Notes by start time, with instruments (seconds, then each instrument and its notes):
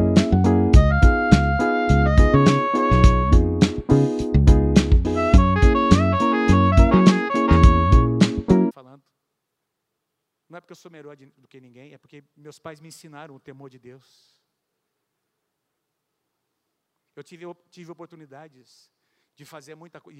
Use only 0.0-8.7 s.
Already playing: fingered electric bass F#2, reed electric piano A#3 C#4 E4 G#4 D#5
0.16 reed electric piano E5, snare, closed hi-hat
0.32 fingered electric bass F#2, reed electric piano F#5
0.44 reed electric piano A#3 C#4 E4 G#4, closed hi-hat
0.73 fingered electric bass C#2, harmonica D#5, kick, closed hi-hat
0.92 harmonica F5
1.02 reed electric piano B3 D#4 F4 G#4, kick, closed hi-hat
1.31 fingered electric bass C#2, snare, closed hi-hat
1.59 reed electric piano B3 D#4 F4 G#4, closed hi-hat
1.89 fingered electric bass C#2, closed hi-hat
2.07 harmonica D#5
2.18 reed electric piano B3 D#4 F4 G#4, kick, closed hi-hat
2.34 fingered electric bass C#3, harmonica C#5
2.46 snare, closed hi-hat
2.73 reed electric piano B3 D#4 F4 G#4, closed hi-hat
2.78 harmonica C#5
2.91 fingered electric bass B1, snare
3.04 kick, closed hi-hat
3.31 fingered electric bass F2, reed electric piano B3 D#4 F4 G#4, kick, closed hi-hat
3.61 snare, closed hi-hat
3.78 muted fingered electric bass stroke
3.89 fingered electric bass C#3, reed electric piano B3 D#4 F4 G#4, open hi-hat
4.19 muted fingered electric bass stroke, closed hi-hat
4.34 fingered electric bass C#2
4.47 reed electric piano B3 D#4 F4 G#4, kick, closed hi-hat
4.76 snare, closed hi-hat
4.92 fingered electric bass F2, kick
5.05 reed electric piano B3 D#4 F4 G#4, open hi-hat
5.17 harmonica E5
5.34 fingered electric bass F#2, kick, closed hi-hat
5.38 harmonica C#5
5.56 harmonica G#4
5.62 reed electric piano A#3 C#4 E4 G#4, kick, closed hi-hat
5.75 harmonica C#5
5.91 fingered electric bass F#2, snare, closed hi-hat
5.95 harmonica E5
6.14 harmonica C#5
6.20 reed electric piano A#3 C#4 E4 A#4, closed hi-hat
6.33 harmonica G#4
6.48 fingered electric bass F#2, closed hi-hat
6.54 harmonica C#5
6.72 harmonica E5
6.77 reed electric piano A#3 C#4 E4 A#4, kick, closed hi-hat
6.91 fingered electric bass F#3, harmonica G#4 A#4 C#5
7.06 snare, closed hi-hat
7.10 harmonica G#4
7.30 harmonica C#5
7.34 reed electric piano A#3 C#4 E4 G#4, closed hi-hat
7.48 fingered electric bass E2, harmonica G#4 A#4 C#5, snare
7.63 kick, closed hi-hat
7.91 fingered electric bass A#2, reed electric piano A#3 C#4 E4 G#4, kick, closed hi-hat
8.20 snare, closed hi-hat
8.37 muted fingered electric bass stroke
8.48 fingered electric bass F#3, reed electric piano A#3 C#4 E4 A#4, closed hi-hat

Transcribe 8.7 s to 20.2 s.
falando. Não é porque eu sou melhor do que ninguém, é porque meus pais me ensinaram o temor de Deus. Eu tive, tive oportunidades de fazer muita coisa,